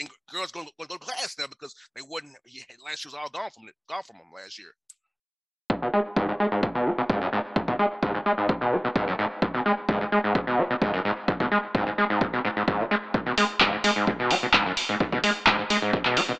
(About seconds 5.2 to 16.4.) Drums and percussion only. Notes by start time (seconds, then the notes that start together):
5.70 kick
6.16 kick
6.63 kick
7.10 kick
7.56 kick
7.68 kick
8.03 kick
8.49 kick
8.96 kick
9.42 kick
9.89 kick
10.35 kick
10.82 kick
11.28 kick
11.40 kick
11.75 kick
12.21 kick
12.68 kick
13.14 kick
13.38 open hi-hat
13.60 kick, clap
13.84 open hi-hat
14.07 kick
14.31 open hi-hat
14.54 kick, clap
14.77 open hi-hat
15.00 kick
15.12 kick
15.24 open hi-hat
15.47 kick, clap
15.70 open hi-hat
15.93 kick
16.05 clap
16.17 open hi-hat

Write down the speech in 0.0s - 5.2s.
and girls going to go to class now because they wouldn't. Yeah, last year was all gone from it, gone from them last year.